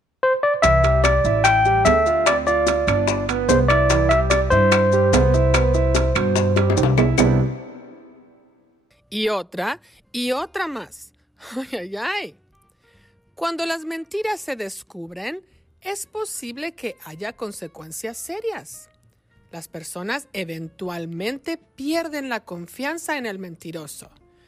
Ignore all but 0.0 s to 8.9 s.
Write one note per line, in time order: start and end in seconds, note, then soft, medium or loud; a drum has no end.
0.23 0.32 C5 medium
0.43 0.52 D5 medium
0.62 1.21 C2 medium
0.62 0.80 E3 medium
0.62 0.80 E4 medium
0.62 1.01 E5 medium
0.62 high bongo medium
0.62 high timbale medium
0.62 maracas medium
0.84 1.17 G3 medium
0.84 1.18 G4 medium
0.84 high bongo soft
0.84 high timbale medium
0.84 maracas soft
1.04 1.42 D5 medium
1.04 high bongo medium
1.04 high timbale medium
1.04 low timbale medium
1.04 claves medium
1.04 maracas medium
1.24 1.82 A1 medium
1.24 1.58 E4 medium
1.24 1.59 E5 medium
1.24 maracas soft
1.44 1.83 G5 loud
1.44 high bongo medium
1.44 high timbale medium
1.44 claves medium
1.44 maracas medium
1.65 1.83 G3 medium
1.65 1.83 G4 medium
1.65 high bongo soft
1.65 maracas soft
1.85 2.82 D2 medium
1.85 2.03 A3 medium
1.85 2.03 A4 medium
1.85 2.28 E5 medium
1.85 high bongo soft
1.85 low bongo medium
1.85 high timbale medium
1.85 low timbale medium
1.85 maracas medium
2.06 2.23 F4 medium
2.06 2.23 F5 medium
2.06 high bongo soft
2.06 maracas soft
2.26 2.44 C4 medium
2.26 2.44 C5 medium
2.26 2.36 D5 medium
2.26 high bongo medium
2.26 high timbale medium
2.26 claves medium
2.26 maracas medium
2.46 2.81 F4 medium
2.46 3.25 D5 medium
2.46 2.81 F5 medium
2.46 high bongo soft
2.46 maracas soft
2.67 high bongo medium
2.67 high timbale medium
2.67 low timbale medium
2.67 maracas medium
2.87 3.45 G1 medium
2.87 3.22 D4 medium
2.87 3.22 D5 medium
2.87 high timbale medium
2.87 claves medium
2.87 maracas soft
3.08 high bongo medium
3.08 maracas medium
3.29 3.63 B3 medium
3.29 3.63 B4 medium
3.29 high bongo soft
3.29 high timbale medium
3.29 maracas soft
3.49 4.45 C2 medium
3.49 3.58 C5 medium
3.49 high bongo soft
3.49 low bongo medium
3.49 low timbale medium
3.49 maracas medium
3.68 3.87 E4 medium
3.68 4.07 D5 medium
3.68 3.87 E5 medium
3.68 high bongo soft
3.68 high timbale medium
3.68 claves medium
3.68 maracas soft
3.90 4.07 E3 medium
3.90 4.08 E4 medium
3.90 high bongo medium
3.90 high timbale medium
3.90 maracas medium
4.09 4.45 G3 medium
4.09 4.45 G4 medium
4.09 4.19 E5 medium
4.09 high bongo soft
4.09 high timbale medium
4.09 maracas soft
4.30 4.40 D5 medium
4.30 high bongo medium
4.30 high timbale loud
4.30 low timbale medium
4.30 claves medium
4.30 maracas medium
4.50 5.09 G2 medium
4.50 4.86 E4 medium
4.50 6.73 C5 medium
4.50 4.86 E5 medium
4.50 maracas soft
4.72 high bongo medium
4.72 high timbale medium
4.72 claves medium
4.72 maracas medium
4.92 5.10 G3 medium
4.92 5.10 G4 medium
4.92 high bongo soft
4.92 maracas soft
5.13 6.10 C2 medium
5.13 5.30 B3 medium
5.13 5.30 B4 medium
5.13 high bongo soft
5.13 low bongo medium
5.13 high timbale medium
5.13 low timbale medium
5.13 maracas medium
5.34 5.51 E4 medium
5.34 5.51 E5 medium
5.34 high bongo soft
5.34 maracas soft
5.54 5.71 B3 medium
5.54 5.71 B4 medium
5.54 high bongo medium
5.54 high timbale medium
5.54 claves medium
5.54 maracas medium
5.74 6.08 E4 medium
5.74 6.08 E5 medium
5.74 high bongo soft
5.74 maracas soft
5.95 high bongo medium
5.95 high timbale medium
5.95 low timbale medium
5.95 maracas medium
6.15 6.73 G2 medium
6.15 6.49 B2 medium
6.15 6.50 C5 medium
6.15 high timbale medium
6.15 claves medium
6.15 maracas soft
6.36 high bongo medium
6.36 maracas medium
6.56 6.91 G3 medium
6.56 6.91 G4 medium
6.56 high bongo medium
6.56 high timbale medium
6.56 maracas soft
6.70 high bongo medium
6.77 7.13 C2 medium
6.77 high timbale medium
6.77 maracas medium
6.83 low bongo loud
6.97 7.15 E4 medium
6.97 7.15 E5 medium
6.97 low bongo medium
6.97 low timbale medium
6.97 claves medium
6.97 maracas soft
7.18 7.37 C2 medium
7.18 7.37 C3 medium
7.18 7.37 G3 medium
7.18 7.38 B3 medium
7.18 7.38 C4 medium
7.18 7.38 D4 medium
7.18 7.38 E4 medium
7.18 low bongo loud
7.18 low timbale medium
7.18 claves medium
7.18 maracas loud